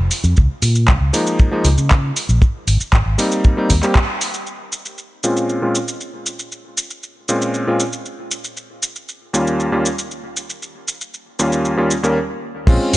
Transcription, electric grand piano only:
1.13 1.49 F3 medium
1.13 1.49 G#3 medium
1.13 1.49 A#3 medium
1.13 1.49 D#4 medium
1.51 1.65 F3 medium
1.51 1.66 G#3 medium
1.51 1.66 A#3 medium
1.51 1.66 D#4 loud
3.18 3.54 G3 medium
3.18 3.54 A#3 medium
3.18 3.54 C4 medium
3.18 3.54 D#4 medium
3.57 3.71 G3 medium
3.57 3.71 A#3 medium
3.57 3.71 C4 medium
3.57 3.71 D#4 medium
3.82 3.96 G3 medium
3.82 3.97 A#3 medium
3.82 3.97 C4 medium
3.82 3.97 G4 loud
5.24 5.59 A#2 medium
5.24 5.59 G#3 medium
5.24 5.59 C4 medium
5.24 5.60 C#4 medium
5.24 5.60 F4 medium
5.62 5.76 A#2 medium
5.62 5.76 G#3 medium
5.62 5.76 C4 medium
5.62 5.76 C#4 medium
5.62 5.76 F4 medium
7.29 7.64 A#2 medium
7.29 7.64 G#3 medium
7.29 7.65 C4 medium
7.29 7.65 C#4 medium
7.29 7.65 F4 medium
7.67 7.81 A#2 medium
7.67 7.81 G#3 medium
7.67 7.81 C4 medium
7.67 7.82 C#4 medium
7.67 7.82 F4 medium
9.33 9.69 D#2 medium
9.33 9.69 G3 medium
9.33 9.70 A#3 medium
9.33 9.70 C#4 medium
9.33 9.70 F4 medium
9.72 9.86 D#2 medium
9.72 9.86 G3 medium
9.72 9.86 A#3 medium
9.72 9.86 C#4 medium
9.72 9.86 F4 medium
11.39 11.75 D#2 medium
11.39 11.75 G3 medium
11.39 11.75 A#3 medium
11.39 11.75 C#4 medium
11.39 11.75 F4 medium
11.77 11.91 D#2 medium
11.77 11.91 G3 medium
11.77 11.92 A#3 medium
11.77 11.92 C#4 medium
11.77 11.92 F4 medium
12.03 12.16 D#2 medium
12.03 12.16 G3 medium
12.03 12.16 A#3 medium
12.03 12.16 C#4 medium
12.03 12.17 A#4 medium
12.67 12.97 G#3 loud
12.67 12.97 C4 medium
12.67 12.97 C#4 medium
12.67 12.97 F4 loud

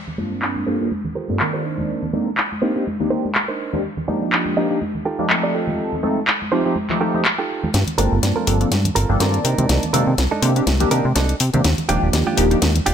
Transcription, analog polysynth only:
0.18 0.64 G2 medium
0.18 0.64 A#3 medium
0.18 0.64 C4 medium
0.18 0.64 D4 medium
0.18 0.65 F4 medium
0.18 0.65 A5 medium
0.66 0.77 G2 medium
0.66 0.77 A#3 medium
0.66 0.77 C4 medium
0.66 0.78 D4 medium
0.66 0.78 F4 medium
0.66 0.78 A4 loud
0.80 0.89 G2 medium
0.80 0.89 A#3 medium
0.80 0.89 C4 medium
0.80 0.89 D4 medium
0.80 0.89 F4 medium
0.80 0.89 A4 medium
1.29 1.37 G2 medium
1.29 1.38 A#3 medium
1.29 1.38 C4 medium
1.29 1.38 D4 medium
1.29 1.38 F4 medium
1.29 1.38 A4 loud
1.39 2.11 D#3 medium
1.39 2.10 A#3 medium
1.39 2.11 C4 medium
1.39 2.11 D5 medium
1.39 2.11 A5 medium
2.13 2.29 A#3 medium
2.13 2.30 C4 medium
2.13 2.30 D4 medium
2.13 2.30 D#4 medium
2.13 2.30 A4 loud
2.62 2.72 A#3 medium
2.62 2.73 C4 medium
2.62 2.73 D4 medium
2.62 2.73 D#4 medium
2.62 2.73 G4 loud
2.75 2.84 A#3 medium
2.75 2.84 C4 medium
2.75 2.84 D4 medium
2.75 2.84 D#4 medium
2.75 2.84 G4 loud
3.00 3.08 A#3 medium
3.00 3.08 C4 medium
3.00 3.09 D4 medium
3.00 3.09 D#4 medium
3.00 3.09 G4 loud
3.11 3.27 A#3 medium
3.11 3.27 C4 medium
3.11 3.27 D4 medium
3.11 3.27 D#4 medium
3.11 3.27 G4 medium
3.73 3.82 A#3 medium
3.73 3.82 C4 medium
3.73 3.82 D4 medium
3.73 3.82 D#4 medium
3.73 3.82 G4 medium
4.08 4.54 F3 medium
4.08 4.55 A#3 medium
4.08 4.55 D4 medium
4.08 4.55 D#4 medium
4.08 4.55 G4 medium
4.57 4.68 F3 medium
4.57 4.68 A#3 medium
4.57 4.68 D4 medium
4.57 4.68 D#4 medium
4.57 4.68 G4 loud
4.70 4.79 F3 medium
4.70 4.79 A#3 medium
4.70 4.79 D4 medium
4.70 4.79 D#4 medium
4.70 4.79 G4 medium
5.19 5.27 F3 medium
5.19 5.27 A#3 medium
5.19 5.28 D4 medium
5.19 5.28 D#4 medium
5.19 5.28 G4 loud
5.29 6.00 F3 medium
5.29 6.01 A3 medium
5.29 6.01 C4 medium
5.29 6.01 D#4 medium
5.29 6.01 A4 medium
6.03 6.19 F3 medium
6.03 6.20 A3 medium
6.03 6.20 C4 medium
6.03 6.20 D#4 medium
6.03 6.20 A4 loud
6.52 6.63 F3 medium
6.52 6.63 A3 medium
6.52 6.63 C4 medium
6.52 6.63 D#4 medium
6.52 6.63 G4 loud
6.65 6.74 F3 medium
6.65 6.74 A3 medium
6.65 6.74 C4 medium
6.65 6.74 D#4 medium
6.65 6.74 G4 loud
6.90 6.98 F3 medium
6.90 6.98 A3 medium
6.90 6.99 C4 medium
6.90 6.99 D#4 medium
6.90 6.99 G4 loud
7.00 7.12 F3 medium
7.00 7.12 A3 medium
7.00 7.12 C4 medium
7.00 7.13 D#4 medium
7.00 7.13 G4 medium
7.14 7.23 F3 medium
7.14 7.23 A3 medium
7.14 7.23 C4 medium
7.14 7.23 D#4 medium
7.14 7.23 G4 medium
7.98 8.44 F3 medium
7.98 8.45 A#3 medium
7.98 8.45 C4 medium
7.98 8.45 D4 medium
7.98 8.45 A5 medium
8.47 8.58 F3 medium
8.47 8.58 A#3 medium
8.47 8.58 C4 medium
8.47 8.58 D4 medium
8.47 8.58 A4 loud
8.60 8.69 F3 medium
8.60 8.69 A#3 medium
8.60 8.69 C4 medium
8.60 8.69 D4 medium
8.60 8.70 A4 medium
9.09 9.18 F3 medium
9.09 9.18 A#3 medium
9.09 9.18 C4 medium
9.09 9.18 D4 medium
9.09 9.18 A4 loud
9.20 9.91 D#3 medium
9.20 9.91 A#3 medium
9.20 9.91 C4 medium
9.20 9.91 D5 medium
9.20 9.91 A5 medium
9.93 10.10 D#3 medium
9.93 10.10 A#3 medium
9.93 10.10 C4 medium
9.93 10.10 D4 medium
9.93 10.10 A4 loud
10.42 10.53 D#3 medium
10.42 10.53 A#3 medium
10.42 10.53 C4 medium
10.42 10.53 D4 medium
10.42 10.53 G4 loud
10.56 10.64 D#3 medium
10.56 10.64 A#3 medium
10.56 10.65 C4 medium
10.56 10.65 D4 medium
10.56 10.65 G4 loud
10.80 10.89 D#3 medium
10.80 10.89 A#3 medium
10.80 10.89 C4 medium
10.80 10.89 D4 medium
10.80 10.89 G4 loud
10.91 11.07 D#3 medium
10.91 11.08 A#3 medium
10.91 11.08 C4 medium
10.91 11.08 D4 medium
10.91 11.08 G4 medium
11.53 11.62 D#3 medium
11.53 11.62 A#3 medium
11.53 11.62 C4 medium
11.53 11.62 D4 medium
11.53 11.62 G4 medium
11.88 12.35 D#3 medium
11.88 12.35 F3 medium
11.88 12.35 A#3 medium
11.88 12.35 D4 medium
11.88 12.35 G4 medium
12.37 12.48 F3 medium
12.37 12.48 A#3 medium
12.37 12.48 D4 medium
12.37 12.48 D#4 medium
12.37 12.48 G4 loud
12.50 12.59 F3 medium
12.50 12.59 A#3 medium
12.50 12.60 D4 medium
12.50 12.60 D#4 medium
12.50 12.60 G4 medium

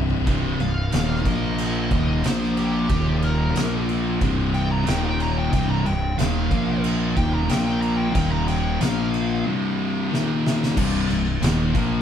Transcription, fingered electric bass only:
0.00 0.25 C1 medium
0.27 0.58 C1 medium
0.60 0.91 C1 medium
0.93 1.24 D#1 medium
1.25 1.88 A#1 medium
1.91 2.22 D#1 loud
2.24 2.86 A#1 loud
2.90 3.52 D#1 medium
3.56 4.17 A#1 medium
4.22 4.83 C1 loud
4.87 5.49 D#1 loud
5.53 5.83 C1 loud
5.87 6.17 C1 medium
6.19 6.49 D#1 medium
6.51 7.13 A#1 loud
7.17 7.47 D#1 loud
7.50 8.11 A#1 loud
8.15 8.76 D#1 loud
8.81 9.42 A#1 medium
10.77 11.07 C1 medium
11.10 11.40 C1 medium
11.41 11.72 D#1 medium
11.75 12.01 A#1 loud

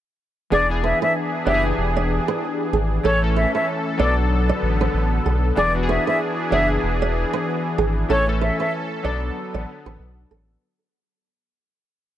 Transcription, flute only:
0.52 0.68 D5 loud
0.84 0.99 E5 medium
1.02 1.13 E5 medium
1.47 1.62 E5 medium
3.05 3.20 C#5 loud
3.36 3.52 E5 medium
3.55 3.66 E5 medium
3.99 4.15 D5 medium
5.57 5.73 D5 loud
5.89 6.04 E5 medium
6.07 6.18 E5 medium
6.52 6.67 E5 medium
8.10 8.25 C#5 loud
8.42 8.57 E5 medium
8.60 8.71 E5 medium
9.05 9.20 D5 medium

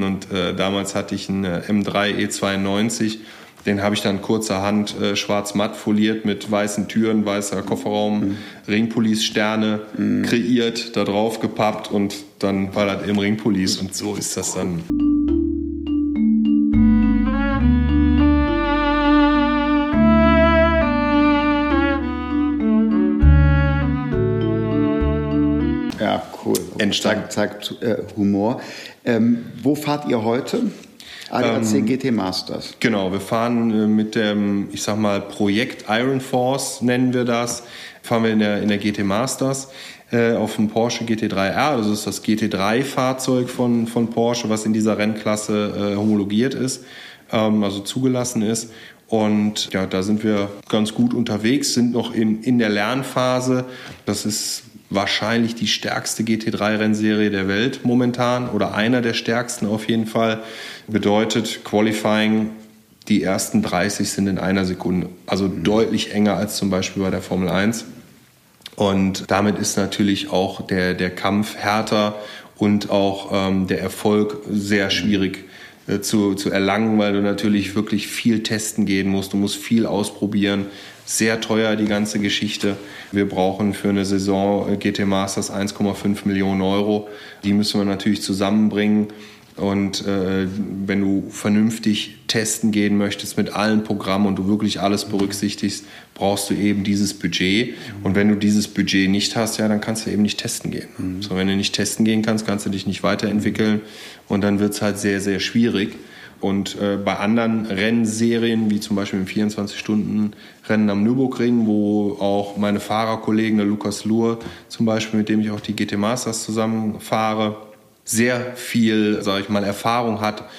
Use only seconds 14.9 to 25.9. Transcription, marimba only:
15.00 15.19 D4 medium
15.28 15.68 E4 medium
15.87 16.07 D4 medium
16.16 16.36 A3 medium
16.45 16.65 D4 medium
16.74 16.94 A3 medium
17.03 17.42 C#4 medium
17.61 17.80 B3 medium
17.89 18.09 D4 medium
18.18 18.38 D4 medium
18.48 18.88 E4 medium
19.05 19.26 D4 medium
19.35 19.55 B3 medium
19.65 19.84 D4 medium
19.94 20.14 A3 medium
20.23 20.63 C#4 medium
20.82 21.02 B3 medium
21.11 21.32 D4 medium
21.41 21.61 D4 medium
21.70 22.11 E4 medium
22.31 22.51 D4 medium
22.60 22.81 A3 medium
22.92 23.12 D4 medium
23.21 23.63 D3 medium
23.82 24.02 C#4 medium
24.12 24.32 F#4 medium
24.41 24.62 E4 medium
24.71 25.12 D4 medium
25.31 25.51 D4 medium
25.61 25.81 E4 medium

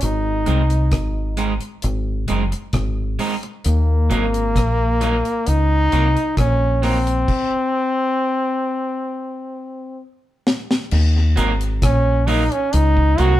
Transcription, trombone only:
0.02 1.38 D#4 medium
3.66 5.49 A#3 loud
5.48 6.38 D#4 loud
6.39 6.85 C#4 medium
6.84 10.01 C4 medium
11.84 12.30 C#4 medium
12.28 12.54 D#4 medium
12.53 12.76 C#4 medium
12.74 13.21 D#4 loud
13.20 13.39 F#4 loud

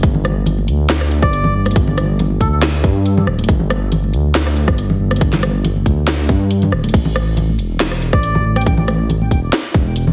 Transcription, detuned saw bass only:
0.03 0.69 G1 loud
0.68 0.88 D2 medium
0.89 1.24 D2 medium
1.22 1.53 G1 medium
1.54 2.42 G1 medium
2.41 2.85 D2 medium
2.84 3.28 G2 loud
3.27 3.47 D1 loud
3.49 4.15 G1 loud
4.13 4.33 D2 loud
4.35 4.69 D2 medium
4.68 4.98 G1 medium
5.00 5.87 G1 medium
5.86 6.30 D2 loud
6.29 6.74 G2 loud
6.72 6.92 D1 loud
6.94 7.60 A1 loud
7.59 7.79 E1 medium
7.80 8.15 E1 medium
8.13 8.44 A1 medium
8.45 9.33 A1 medium
9.31 9.51 E1 medium
9.74 10.12 E1 loud

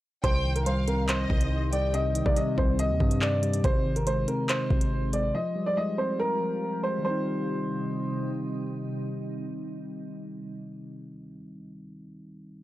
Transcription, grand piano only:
0.24 0.54 C5 loud
0.56 0.65 A#4 medium
0.66 0.85 C5 medium
0.88 1.07 A#4 medium
1.09 1.69 C5 medium
1.73 1.92 D5 medium
1.94 2.24 D#5 medium
2.26 2.35 D5 medium
2.37 2.56 D#5 medium
2.58 2.77 C5 medium
2.79 3.19 D#5 medium
3.22 3.62 D5 medium
3.64 3.94 C5 loud
3.96 4.06 A#4 medium
4.07 4.26 C5 loud
4.28 4.47 A#4 medium
4.49 5.09 C5 loud
5.13 5.32 D5 medium
5.35 5.64 D#5 medium
5.66 5.76 D5 medium
5.77 5.96 D#5 medium
5.98 6.17 C5 medium
6.20 6.80 A#4 medium
6.83 7.03 C5 medium
7.05 8.28 C5 medium

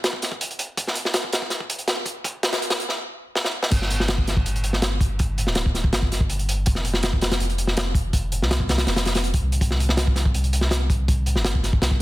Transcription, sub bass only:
3.72 4.44 G1 loud
4.46 5.49 G1 medium
5.47 5.91 D1 medium
5.93 6.65 G1 loud
6.67 7.39 F1 loud
7.40 8.43 F1 medium
8.42 8.86 C2 medium
8.87 9.42 F1 medium
9.43 9.59 C2 medium
9.61 10.33 C2 loud
10.35 11.38 C2 medium
11.36 11.80 G1 medium
11.82 12.02 C2 loud

